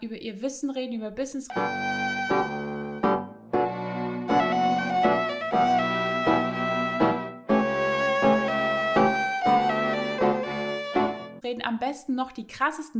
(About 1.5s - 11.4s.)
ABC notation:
X:1
M:4/4
L:1/16
Q:1/4=122
K:G
V:1 name="Violin"
g12 z4 | z6 f e f2 g f e2 d e | f2 e6 e6 z2 | ^c8 e4 g4 |
f2 e2 d2 c2 d6 z2 |]
V:2 name="String section"
z16 | [B,DF]6 [B,DF]6 [B,DF]2 z2 | [B,EG]6 [B,EG]6 [B,EG]2 z2 | [A,^CG]6 [A,CG]6 [A,CG]2 z2 |
[B,DG]6 [B,DG]2 [A,DF]2 z2 [A,DF]2 z2 |]
V:3 name="Nylon-string guitar"
[B,,D,G,B,G]2 z4 [B,,D,G,B,G]2 z4 [B,,D,G,B,G]2 z2 | [B,,D,B,DF]2 z4 [B,,D,B,DF]2 z4 [B,,D,B,DF]2 z2 | [B,,E,G,B,E]2 z4 [B,,E,G,B,E]2 z4 [B,,E,G,B,E]2 z2 | [^C,E,A,^CG]2 z4 [C,E,A,CG]2 z4 [C,E,A,CG]2 z2 |
[D,G,B,G]2 z4 [D,A,DF]2 z4 [D,A,DF]2 z2 |]
V:4 name="Double bass" clef=bass
G,,,6 D,,6 G,,,2 A,,,2 | B,,,6 F,,,6 B,,,2 A,,,2 | B,,,6 B,,,6 B,,,2 z2 | ^C,,6 C,,6 C,,2 z2 |
D,,6 D,,2 D,,2 z2 A,,,2 =F,,,2 |]